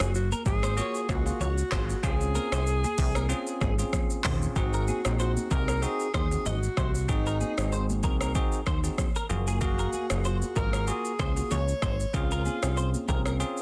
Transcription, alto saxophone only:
0.00 0.15 F#4 loud
0.15 0.29 F#4 loud
0.47 1.05 G#4 loud
1.10 1.39 F#4 loud
1.42 2.00 F#4 loud
2.05 4.21 G#4 loud
4.57 5.16 F#4 loud
5.20 5.53 F#4 loud
5.52 5.85 A#4 loud
5.83 6.14 G#4 loud
6.15 6.48 G#4 medium
6.47 7.11 F#4 loud
7.10 8.04 D#4 medium
9.63 10.22 F#4 medium
10.26 10.55 F#4 medium
10.58 10.86 A#4 loud
10.89 11.18 G#4 loud
11.21 11.54 G#4 loud
11.52 12.15 C#5 loud
12.15 13.05 F4 loud

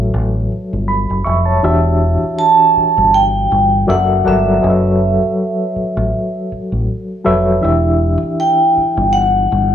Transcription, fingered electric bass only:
0.00 0.11 A1 medium
0.14 0.47 A1 medium
0.52 muted fingered electric bass stroke soft
0.73 1.05 G1 medium
1.10 1.24 F#1 medium
1.26 1.59 F1 medium
1.64 2.17 E1 loud
2.23 muted fingered electric bass stroke soft
2.77 muted fingered electric bass stroke soft
2.97 3.46 G1 medium
3.52 3.84 G1 loud
3.89 4.22 F#1 loud
4.26 4.59 G1 medium
4.64 5.17 F#1 loud
5.22 muted fingered electric bass stroke soft
5.76 muted fingered electric bass stroke soft
5.97 6.11 A1 medium
6.51 muted fingered electric bass stroke soft
6.72 6.86 A1 medium
7.26 7.59 F1 medium
7.64 8.17 E1 loud
8.23 muted fingered electric bass stroke medium
8.77 muted fingered electric bass stroke soft
8.97 9.46 G1 medium
9.52 9.75 G1 loud

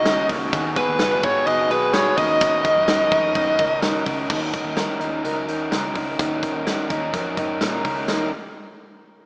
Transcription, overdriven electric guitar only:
0.06 0.30 D#3 medium
0.06 0.30 A#3 medium
0.06 0.29 C#4 medium
0.06 0.28 F#4 medium
0.29 0.53 A#3 medium
0.29 0.53 C#4 medium
0.29 0.52 F#4 medium
0.52 0.77 D#3 loud
0.52 0.77 F#3 loud
0.52 0.77 B3 loud
0.52 0.76 F#4 loud
0.52 0.75 G#4 loud
0.76 0.99 B3 soft
0.76 0.99 F#4 medium
0.76 1.00 G#4 medium
1.00 1.24 F#3 medium
1.00 1.24 B3 medium
1.00 1.23 F#4 medium
1.00 1.22 G#4 medium
1.23 1.46 B3 medium
1.23 1.46 F#4 medium
1.23 1.46 G#4 medium
1.46 1.70 D#3 medium
1.46 1.71 F#3 medium
1.46 1.70 B3 loud
1.46 1.70 F#4 medium
1.46 1.69 G#4 loud
1.70 1.93 B3 medium
1.70 1.93 F#4 medium
1.70 1.94 G#4 medium
1.93 2.17 F#3 medium
1.93 2.18 B3 medium
1.93 2.18 F#4 medium
1.93 2.17 G#4 medium
2.17 2.40 C#4 soft
2.17 2.41 D#4 medium
2.17 2.41 A#4 medium
2.40 2.65 D#3 medium
2.40 2.65 F#3 medium
2.40 2.65 C#4 medium
2.40 2.64 D#4 medium
2.40 2.63 A#4 loud
2.64 2.87 C#4 soft
2.64 2.88 D#4 medium
2.64 2.88 A#4 medium
2.87 3.12 F#3 medium
2.87 3.12 C#4 medium
2.87 3.11 D#4 medium
2.87 3.10 A#4 medium
3.12 3.35 C#4 medium
3.12 3.35 D#4 medium
3.12 3.35 A#4 medium
3.35 3.59 D#3 loud
3.35 3.59 F#3 loud
3.35 3.59 C#4 medium
3.35 3.58 D#4 loud
3.35 3.57 A#4 loud
3.58 3.81 C#4 medium
3.58 3.82 D#4 medium
3.58 3.82 A#4 medium
3.82 4.06 F#3 medium
3.82 4.06 C#4 medium
3.82 4.05 D#4 medium
3.82 4.04 A#4 medium
4.05 4.28 C#4 medium
4.05 4.29 D#4 medium
4.05 4.29 A#4 medium
4.29 4.53 D#3 medium
4.29 4.54 F#3 medium
4.29 4.53 C#4 medium
4.29 4.53 D#4 medium
4.29 4.52 A#4 loud
4.53 4.76 C#4 soft
4.53 4.77 D#4 soft
4.53 4.77 A#4 medium
4.76 5.01 F#3 medium
4.76 5.01 C#4 medium
4.76 4.99 D#4 medium
4.76 4.99 A#4 medium
5.00 5.23 C#4 soft
5.00 5.23 D#4 medium
5.00 5.23 A#4 medium
5.24 5.48 D#3 medium
5.24 5.48 F#3 medium
5.24 5.48 C#4 medium
5.24 5.47 D#4 medium
5.24 5.46 A#4 loud
5.48 5.70 C#4 soft
5.48 5.71 D#4 medium
5.48 5.71 A#4 medium
5.71 5.95 F#3 medium
5.71 5.95 C#4 medium
5.71 5.95 D#4 medium
5.71 5.93 A#4 medium
5.95 6.18 C#4 soft
5.95 6.18 D#4 medium
5.95 6.19 A#4 medium
6.19 6.43 D#3 medium
6.19 6.43 F#3 medium
6.19 6.43 C#4 medium
6.19 6.42 D#4 loud
6.19 6.41 A#4 medium
6.42 6.65 C#4 medium
6.42 6.66 D#4 medium
6.42 6.66 A#4 medium
6.66 6.90 F#3 medium
6.66 6.90 C#4 medium
6.66 6.90 D#4 medium
6.66 6.88 A#4 medium
6.89 7.13 C#4 medium
6.89 7.13 D#4 medium
6.89 7.14 A#4 medium
7.13 7.37 D#3 loud
7.13 7.37 F#3 loud
7.13 7.38 C#4 loud
7.13 7.37 D#4 loud
7.13 7.36 A#4 loud
7.38 7.61 C#4 medium
7.38 7.62 D#4 medium
7.38 7.61 A#4 medium
7.61 7.85 F#3 medium
7.61 7.85 C#4 medium
7.61 7.84 D#4 medium
7.61 7.83 A#4 medium
7.85 8.08 C#4 medium
7.85 8.09 D#4 medium
7.85 8.08 A#4 medium
8.08 8.27 D#3 medium
8.08 8.28 F#3 medium
8.08 8.28 C#4 medium
8.08 8.28 D#4 medium
8.08 8.28 A#4 medium

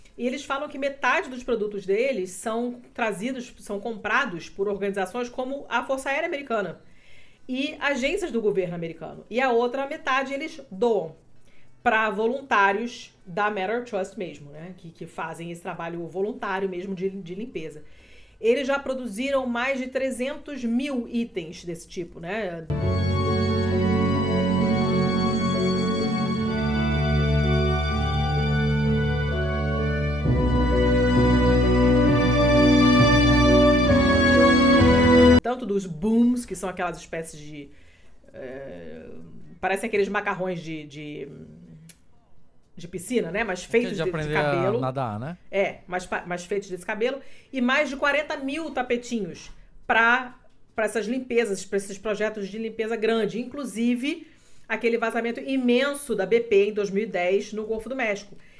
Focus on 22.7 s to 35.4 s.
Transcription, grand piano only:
22.70 22.84 A2 soft
22.70 22.84 A3 soft
22.70 22.84 F#4 soft
22.70 22.84 E5 soft
22.82 24.58 F#2 soft
23.27 23.99 A3 soft
23.71 24.13 F#4 soft
23.71 24.13 C#5 soft
24.16 24.89 C#3 soft
24.62 25.35 A3 soft
25.07 25.82 C#3 soft
25.54 25.97 F#4 soft
25.54 25.97 C#5 soft
26.01 26.49 A3 soft
26.48 28.34 D2 soft
26.96 27.72 A3 soft
27.43 27.86 F#4 soft
27.43 27.86 E5 soft
27.90 28.65 A2 soft
28.37 29.13 A3 soft
28.84 29.60 A2 soft
29.31 29.75 F#4 soft
29.31 29.75 E5 soft
29.79 30.26 A3 soft
30.25 30.71 B1 medium
30.25 30.70 B2 soft
30.71 31.13 B3 soft
30.71 31.13 F#4 soft
30.71 31.14 D5 soft
31.16 31.61 B1 medium
31.16 31.61 B2 medium
31.62 32.04 B3 soft
31.62 32.04 F#4 soft
31.62 32.04 D5 soft
32.08 32.52 B1 medium
32.08 32.52 B2 medium
32.53 32.95 B3 soft
32.53 32.95 F#4 soft
32.53 32.95 D5 soft
32.99 33.43 B1 medium
32.99 33.43 B2 medium
33.45 33.86 B3 soft
33.45 33.86 F#4 soft
33.45 33.86 D5 soft
33.89 34.33 E1 medium
33.89 34.33 E2 medium
34.35 34.76 B3 medium
34.35 34.76 E4 soft
34.35 34.76 B4 soft
34.80 35.23 E1 medium
34.80 35.23 E2 medium
35.24 35.39 B3 medium
35.24 35.39 E4 medium
35.24 35.39 B4 medium

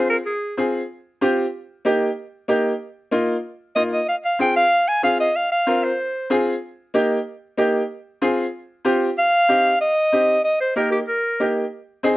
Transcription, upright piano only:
0.00 0.16 C4 medium
0.00 0.16 F4 medium
0.00 0.16 G#4 medium
0.57 0.80 C4 medium
0.57 0.80 F4 medium
0.57 0.80 G#4 medium
1.21 1.44 C4 medium
1.21 1.44 F4 medium
1.21 1.44 G4 medium
1.85 2.07 A#3 medium
1.85 2.07 D#4 medium
1.85 2.08 G4 medium
2.48 2.71 A#3 medium
2.48 2.71 D#4 medium
2.48 2.71 G4 medium
3.11 3.34 A#3 medium
3.11 3.34 D#4 medium
3.11 3.35 F4 medium
3.76 3.98 A#3 medium
3.76 3.98 D#4 medium
3.76 3.99 F4 medium
4.39 4.62 C4 medium
4.39 4.62 F4 medium
4.39 4.62 G#4 medium
5.03 5.25 C4 medium
5.03 5.25 F4 medium
5.03 5.26 G#4 medium
5.67 5.89 C4 medium
5.67 5.89 F4 medium
5.67 5.89 A#4 medium
6.30 6.53 C4 medium
6.30 6.53 F4 medium
6.30 6.53 G#4 medium
6.94 7.16 A#3 medium
6.94 7.17 D#4 medium
6.94 7.17 G4 medium
7.57 7.80 A#3 medium
7.57 7.80 D#4 medium
7.57 7.80 G4 medium
8.22 8.44 C4 medium
8.22 8.44 F4 medium
8.22 8.44 G#4 medium
8.85 9.07 C4 medium
8.85 9.08 F4 medium
8.85 9.08 G4 medium
9.49 9.71 C4 medium
9.49 9.71 D#4 medium
9.49 9.72 G4 medium
10.12 10.35 C4 medium
10.12 10.35 D#4 medium
10.12 10.35 G4 medium
10.76 10.99 A#3 medium
10.76 10.99 D#4 medium
10.76 10.99 G4 medium
11.40 11.62 A#3 medium
11.40 11.62 D#4 medium
11.40 11.63 G4 medium
12.03 12.16 C4 medium
12.03 12.16 D#4 medium
12.03 12.16 G#4 medium

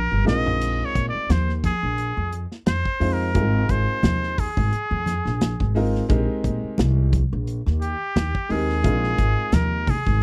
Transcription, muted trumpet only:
0.00 0.23 A#4 medium
0.27 0.87 D#5 medium
0.85 1.07 C#5 medium
1.08 1.33 D5 medium
1.31 1.53 C5 medium
1.65 2.37 G#4 medium
2.67 3.15 C5 medium
3.13 3.72 A#4 medium
3.70 4.41 C5 medium
4.39 5.76 G#4 medium
7.82 8.52 G4 medium
8.51 9.55 G#4 medium
9.54 9.91 A#4 medium
9.90 10.23 G#4 medium

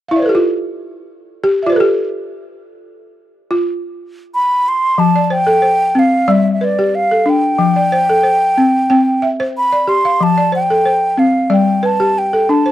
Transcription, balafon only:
0.08 0.35 E4 medium
0.08 0.26 E5 soft
0.08 0.23 F5 soft
0.16 0.33 C5 soft
0.16 0.30 D5 soft
0.22 0.39 A4 soft
0.22 0.36 B4 soft
0.29 0.43 G4 medium
0.35 1.47 F4 medium
1.44 1.66 G4 medium
1.63 1.81 F4 medium
1.63 1.80 D5 soft
1.63 1.76 E5 soft
1.70 1.87 B4 medium
1.70 1.84 C5 soft
1.76 1.91 A4 medium
1.80 3.56 G4 medium
3.51 4.64 F4 medium
4.98 5.31 F3 medium
5.16 5.64 D5 medium
5.30 5.61 C5 medium
5.47 5.80 A4 medium
5.62 6.13 C5 medium
5.95 6.28 C4 medium
6.28 6.61 G3 medium
6.28 6.78 D5 medium
6.61 7.11 B4 medium
6.79 7.11 G4 medium
7.11 7.59 A4 medium
7.26 7.59 D4 medium
7.59 7.92 F3 medium
7.76 8.24 D5 medium
7.92 8.22 C5 medium
8.09 8.42 A4 medium
8.23 8.74 C5 medium
8.58 8.89 C4 medium
8.90 9.23 C4 medium
8.90 9.40 G5 medium
9.22 9.72 E5 medium
9.40 9.72 C5 medium
9.73 10.20 D5 medium
9.87 10.20 G4 medium
10.05 10.38 F5 medium
10.21 10.53 F3 medium
10.38 10.86 D5 medium
10.52 10.84 C5 medium
10.70 11.03 A4 medium
10.85 11.35 C5 medium
11.18 11.50 C4 medium
11.50 11.83 G3 medium
11.50 12.00 D5 medium
11.83 12.33 B4 medium
12.00 12.33 G4 medium
12.33 12.71 A4 medium
12.49 12.71 D4 medium
12.66 12.71 C5 medium

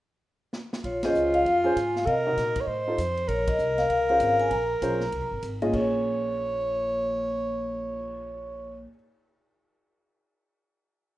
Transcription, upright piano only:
1.04 1.43 C#4 medium
1.04 1.43 F4 medium
1.04 1.44 G#4 medium
1.04 1.44 C5 medium
1.64 1.75 C#4 medium
1.64 1.75 F4 medium
1.64 1.75 G#4 medium
1.64 1.75 C5 medium
2.26 2.66 D#4 medium
2.26 2.66 F#4 medium
2.26 2.66 A#4 soft
2.26 2.66 D#5 medium
2.88 2.97 D#4 medium
2.88 2.98 F4 medium
2.88 2.98 A4 soft
2.88 2.98 C5 medium
4.10 4.49 C#4 medium
4.10 4.49 F4 soft
4.10 4.49 G#4 medium
4.10 4.49 C5 medium
4.82 4.99 C#4 medium
4.82 4.99 F4 medium
4.82 4.99 G#4 soft
4.82 4.99 C5 medium
5.62 5.66 A#2 medium
5.62 5.72 C#4 medium
5.62 5.73 F4 medium
5.62 5.73 G#4 medium
5.62 5.73 D#5 medium
5.68 8.83 A#2 medium
5.68 8.87 A#3 soft
5.74 8.90 C#4 soft
5.74 8.93 G#4 soft
5.80 8.96 C#5 medium

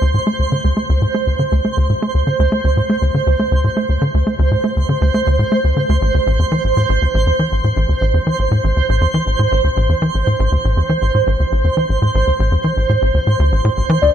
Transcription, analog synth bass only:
0.02 0.14 D2 loud
0.14 0.20 A2 medium
0.27 0.36 A3 medium
0.39 0.48 D2 medium
0.52 0.61 D3 medium
0.64 0.73 D2 medium
0.77 0.86 A3 medium
0.89 1.01 D2 loud
1.02 1.07 A2 medium
1.14 1.23 A3 medium
1.27 1.36 D2 medium
1.39 1.48 D3 medium
1.52 1.61 D2 medium
1.65 1.73 A3 medium
1.77 1.89 D2 medium
1.90 1.95 A2 medium
2.02 2.11 A3 medium
2.14 2.23 D2 medium
2.27 2.36 D3 medium
2.39 2.48 D2 loud
2.52 2.61 A3 medium
2.64 2.76 D2 medium
2.77 2.82 A2 medium
2.90 2.98 A3 medium
3.02 3.11 D2 medium
3.14 3.23 D3 medium
3.27 3.36 D2 medium
3.39 3.48 A3 medium
3.52 3.64 D2 medium
3.64 3.70 A2 medium
3.77 3.86 A3 medium
3.89 3.98 D2 medium
4.02 4.10 D3 medium
4.14 4.23 D2 medium
4.27 4.36 A3 medium
4.39 4.51 D2 loud
4.51 4.57 A2 medium
4.64 4.73 A3 medium
4.77 4.85 D2 medium
4.89 4.98 D3 medium
5.01 5.10 D2 loud
5.14 5.23 A3 medium
5.27 5.38 D2 medium
5.39 5.44 A2 medium
5.52 5.61 A3 medium
5.64 5.73 D2 medium
5.77 5.86 D3 medium
5.89 5.98 D2 loud
6.02 6.11 A1 loud
6.14 6.20 D2 medium
6.27 6.39 A1 loud
6.39 6.45 E2 medium
6.52 6.61 E3 medium
6.64 6.73 A1 medium
6.77 6.86 A2 medium
6.89 6.98 A1 medium
7.02 7.07 D2 medium
7.14 7.26 A1 loud
7.27 7.32 E2 medium
7.39 7.48 E3 medium
7.52 7.61 A1 medium
7.64 7.73 A2 medium
7.77 7.85 A1 medium
7.89 7.94 D2 medium
8.01 8.13 A1 loud
8.14 8.19 E2 medium
8.27 8.36 E3 medium
8.39 8.48 A1 medium
8.51 8.60 A2 medium
8.64 8.73 A1 medium
8.77 8.82 D2 medium
8.89 9.01 A1 loud
9.01 9.07 E2 medium
9.14 9.23 E3 medium
9.27 9.36 A1 medium
9.39 9.48 A2 medium
9.52 9.61 A1 medium
9.64 9.70 D2 medium
9.77 9.89 A1 loud
9.89 9.95 E2 medium
10.02 10.11 E3 medium
10.15 10.23 A1 medium
10.27 10.36 A2 medium
10.40 10.48 A1 loud
10.52 10.57 D2 medium
10.65 10.76 A1 medium
10.77 10.82 E2 medium
10.89 10.98 E3 medium
11.02 11.11 A1 medium
11.15 11.23 A2 medium
11.27 11.36 A1 medium
11.40 11.45 D2 medium
11.52 11.64 A1 medium
11.64 11.70 E2 medium
11.77 11.86 E3 medium
11.89 11.98 A1 medium
12.02 12.11 A2 medium
12.15 12.23 A1 loud
12.27 12.32 D2 medium
12.40 12.51 A1 loud
12.52 12.57 E2 medium
12.64 12.73 E3 medium
12.77 12.86 A1 medium
12.89 12.98 A2 medium
13.02 13.11 A1 loud
13.14 13.20 D2 medium
13.27 13.36 A2 medium
13.39 13.51 D2 loud
13.52 13.61 A1 medium
13.65 13.70 A2 loud
13.77 13.82 A1 medium
13.90 13.98 E3 loud
14.02 14.11 D2 medium

